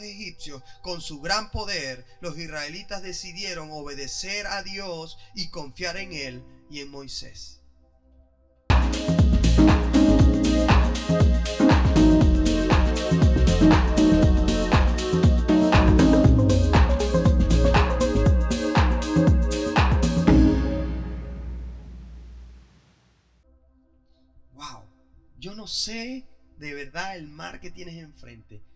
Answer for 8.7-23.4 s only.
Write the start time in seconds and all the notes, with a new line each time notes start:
Already playing: G#3 C4 C#4 D#4 G#4 C5 D#5
8.81 snare, high conga, cabasa
8.93 snare, closed hi-hat, open hi-hat, ride, cabasa
9.08 low conga, cabasa
9.18 kick, closed hi-hat, ride, high conga, cabasa
9.32 F1, snare, cabasa
9.43 A#1, snare, closed hi-hat, open hi-hat, ride, low conga, cabasa
9.58 G#3 C4 C#4 D#4, snare, high conga, low conga, cabasa
9.68 kick, snare, clap, closed hi-hat, ride, cabasa
9.83 cabasa
9.93 G#3 C4 C#4 D#4, closed hi-hat, open hi-hat, ride, high conga, cabasa
10.08 G#1, snare, cabasa
10.19 A#1, kick, closed hi-hat, ride, cabasa
10.33 closed hi-hat, muted conga, cabasa
10.44 closed hi-hat, open hi-hat, ride, high conga, cabasa
10.59 muted conga, cabasa
10.69 A#1, kick, snare, clap, closed hi-hat, ride, cabasa
10.83 closed hi-hat, high conga, cabasa
10.95 closed hi-hat, open hi-hat, ride, cabasa
11.09 low conga, cabasa
11.20 kick, closed hi-hat, ride, high conga, cabasa
11.34 closed hi-hat, muted conga, cabasa
11.45 closed hi-hat, open hi-hat, ride, cabasa
11.59 G#3 C4 C#4 D#4, high conga, cabasa
11.70 kick, snare, clap, closed hi-hat, ride, cabasa
11.85 kick, snare, cabasa
11.95 G#1 F#3 A3 D#4, snare, closed hi-hat, open hi-hat, ride, muted conga, high conga, low conga, cabasa
12.10 low conga, cabasa
12.21 F1 F#4 A4 D#5, kick, closed hi-hat, ride, cabasa
12.35 muted conga, cabasa
12.45 closed hi-hat, open hi-hat, ride, high conga, cabasa
12.61 muted conga, cabasa
12.71 F1, kick, snare, clap, closed hi-hat, ride, cabasa
12.85 snare, high conga, cabasa
12.96 snare, closed hi-hat, open hi-hat, ride, cabasa
13.11 low conga, cabasa
13.21 kick, closed hi-hat, ride, high conga, cabasa
13.36 C2, snare, cabasa
13.47 F1, snare, closed hi-hat, open hi-hat, ride, low conga, cabasa
13.61 F#3 A3 D#4, snare, high conga, low conga, cabasa
13.72 kick, snare, clap, closed hi-hat, ride, cabasa
13.87 cabasa
13.97 F#3 A3 D#4, closed hi-hat, open hi-hat, ride, high conga, cabasa
14.11 D#1, snare, cabasa
14.22 F1, kick, closed hi-hat, ride, cabasa
14.37 closed hi-hat, muted conga, cabasa
14.48 closed hi-hat, open hi-hat, ride, high conga, cabasa
14.62 muted conga, cabasa
14.73 F1, kick, snare, clap, closed hi-hat, ride, cabasa
14.87 closed hi-hat, high conga, cabasa
14.98 closed hi-hat, open hi-hat, ride, cabasa
15.12 low conga, cabasa
15.23 kick, closed hi-hat, ride, high conga, cabasa
15.38 closed hi-hat, muted conga, cabasa
15.48 F#3 A3 D#4, closed hi-hat, open hi-hat, ride, cabasa
15.62 high conga, cabasa
15.74 A1 F#3 A3 D#4, kick, clap, closed hi-hat, ride, cabasa
15.87 kick, cross-stick, cabasa
15.99 G#3 C4 C#4 D#4, cross-stick, snare, closed hi-hat, open hi-hat, ride, muted conga, high conga, low conga, cabasa
16.13 cross-stick, low conga, cabasa
16.24 A#1 D#4 G#4 C5 C#5, kick, closed hi-hat, sub drop, cabasa
16.39 C5, cabasa
16.50 C5, closed hi-hat, open hi-hat, high conga, cabasa
16.63 cabasa
16.74 A#1, kick, snare, clap, closed hi-hat, cabasa
16.88 C#5, snare, high conga, cabasa
17.00 G#4, snare, closed hi-hat, open hi-hat, cabasa
17.14 C5, low conga, cabasa
17.25 C5, kick, closed hi-hat, high conga, cabasa
17.39 F1, snare, cabasa
17.50 A#1, snare, closed hi-hat, open hi-hat, low conga, cabasa
17.64 C#5, snare, high conga, low conga, cabasa
17.75 G#4, kick, snare, clap, closed hi-hat, cabasa
17.90 C5, cabasa
18.00 C5, closed hi-hat, open hi-hat, high conga, cabasa
18.15 G#1, snare, cabasa
18.26 kick, cabasa
18.41 cabasa
18.50 open hi-hat, high conga, cabasa
18.66 cabasa
18.76 kick, clap, cabasa
18.90 high conga, cabasa
19.02 open hi-hat, cabasa
19.16 low conga, cabasa
19.27 kick, high conga, cabasa
19.42 cabasa
19.51 open hi-hat, cabasa
19.66 high conga, cabasa
19.77 kick, clap, cabasa
19.91 kick, cabasa
20.03 open hi-hat, high conga, low conga, cabasa
20.16 low conga, cabasa
20.27 A#1 G#3 C4 C#4 D#4 G#4 C5 C#5, snare, floor tom, crash, impact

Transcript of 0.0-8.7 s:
egipcios con su gran poder, los israelitas decidieron obedecer a Dios y confiar en Él y en Moisés.